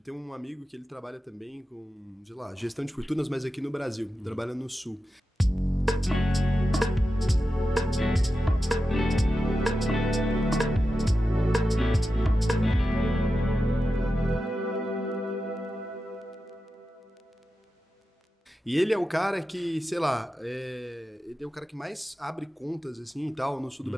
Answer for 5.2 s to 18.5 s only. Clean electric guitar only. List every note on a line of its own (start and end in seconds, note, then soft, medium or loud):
6.07 7.26 F#3 medium
6.07 7.27 A3 medium
6.12 7.29 C#4 medium
6.12 7.30 F#4 medium
7.98 8.15 G3 medium
7.98 8.16 B3 medium
7.98 8.17 E4 medium
7.98 8.17 F#4 medium
8.91 9.85 A3 medium
8.91 9.87 D4 medium
8.96 9.88 F#4 medium
8.96 9.89 A4 loud
9.86 11.05 A3 medium
9.86 11.06 D4 medium
9.91 11.07 F#4 medium
9.91 11.09 A4 medium
11.78 11.94 B3 medium
11.78 11.95 C#4 medium
11.78 11.95 E4 medium
11.78 11.96 G4 medium
12.63 12.67 B3 medium
12.63 12.67 C#4 medium
12.63 12.73 E4 medium
12.67 15.80 G3 medium
12.67 12.74 B4 medium
12.71 15.84 B3 medium
12.75 15.88 E4 medium
12.79 15.92 G4 medium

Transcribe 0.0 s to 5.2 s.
Tem um amigo que ele trabalha também com, sei lá, gestão de fortunas, mas aqui no Brasil, Uhum. trabalha no Sul.